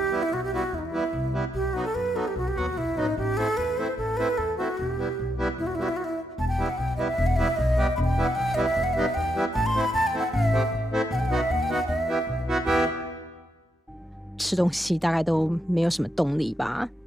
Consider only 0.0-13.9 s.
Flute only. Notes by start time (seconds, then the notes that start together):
Already playing: G4
0.23 E4
0.33 F#4
0.44 G4
0.55 F#4
0.74 D#4 E4
0.85 E4
1.54 G4
1.73 F#4
1.85 A4
1.95 B4
2.16 A4
2.28 G4
2.38 F#4
2.48 G4
2.58 F#4
2.78 E4
2.97 D#4
3.18 G4
3.37 A4
3.57 B4
3.77 C5
3.98 A4
4.17 B4
4.38 A4
4.58 F#4
4.77 G4
5.59 E4
5.67 F#4
5.75 E4
5.82 F#4
5.89 E4
5.97 F#4
6.04 E4
6.39 A5
6.48 G5
6.66 F#5 G5
6.78 G5
6.97 D#5
7.06 E5
7.26 F#5
7.36 E5
7.56 D#5
7.96 B5
8.05 G5
8.25 F#5
8.35 G5
8.54 D#5
8.65 E5
8.84 F#5
8.93 E5
9.14 G5
9.54 A5
9.66 C6
9.81 B5
9.94 A5
10.07 G5
10.19 F#5
10.33 E5
11.12 F#5 G5
11.19 G5
11.25 F#5
11.38 E5
11.51 F#5
11.63 G5
11.74 F#5
11.88 E5
12.67 E5